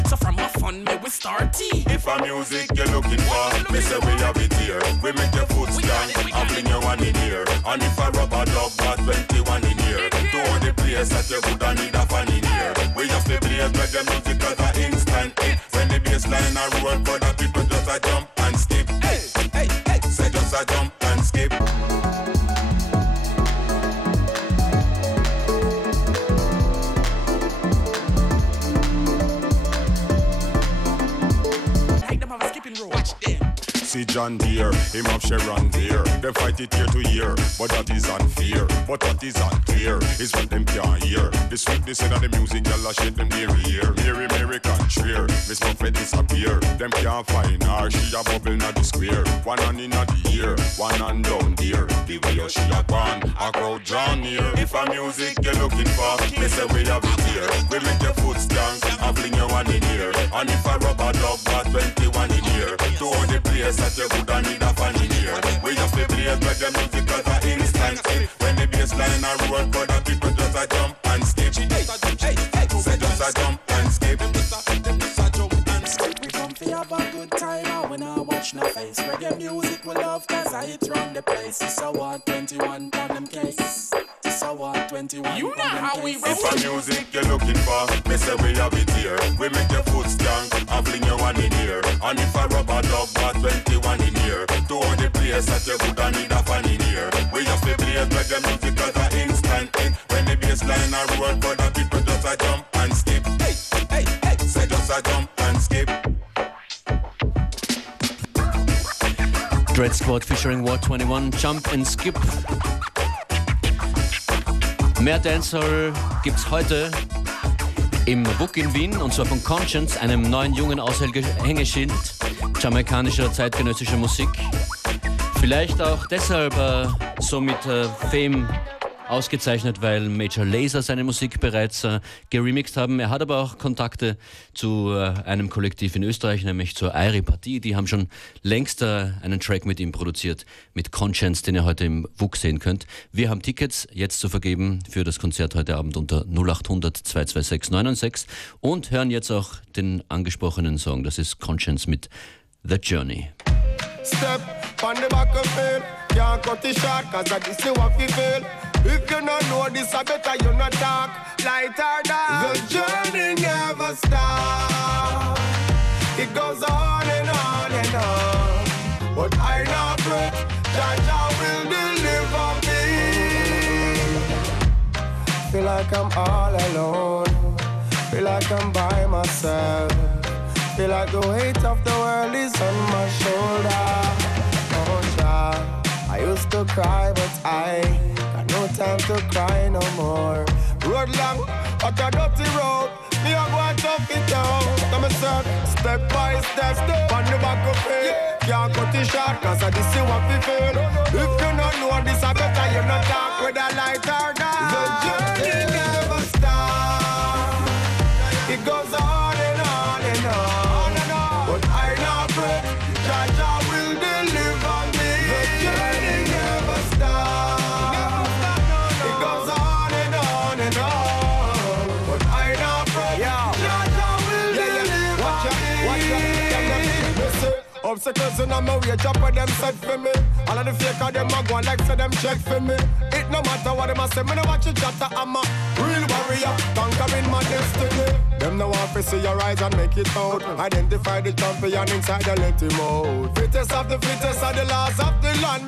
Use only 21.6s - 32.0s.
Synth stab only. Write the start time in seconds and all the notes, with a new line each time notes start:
21.90 A3 E4 F#4 G#4 C#5
22.04 A3 E4 F#4 G#4 C#5
22.26 A3 E4 F#4 G#4 C#5
22.93 A3 E4 F#4 G#4 C#5
23.38 A3 E4 F#4 G#4 C#5
23.69 A3 E4 F#4 G#4 C#5
23.83 A3 E4 F#4 G#4 C#5
24.05 A3 E4 F#4 G#4 C#5
24.72 A3 E4 F#4 G#4 C#5
25.17 A3 E4 F#4 G#4 C#5
25.48 A3 E4 F#4 G#4 C#5
25.62 A3 E4 F#4 G#4 C#5
25.84 A3 E4 F#4 G#4 C#5
26.07 A3 E4 F#4 G#4 C#5
26.29 A3 E4 F#4 G#4 C#5
26.38 C4 E4 F4 A4 D5
26.96 C4 E4 F4 A4 D5
27.27 C4 E4 F4 A4 D5
27.41 C4 E4 F4 A4 D5
27.64 C4 E4 F4 A4 D5
28.31 C4 E4 F4 A4 D5
28.75 C4 E4 F4 A4 D5
29.06 C4 E4 F4 A4 D5
29.20 C4 E4 F4 A4 D5
29.43 C4 E4 F4 A4 D5
30.10 C4 E4 F4 A4 D5
30.54 C4 E4 F4 A4 D5
30.85 C4 E4 F4 A4 D5
30.99 C4 E4 F4 A4 D5
31.22 C4 E4 F4 A4 D5
31.89 C4 E4 F4 A4 D5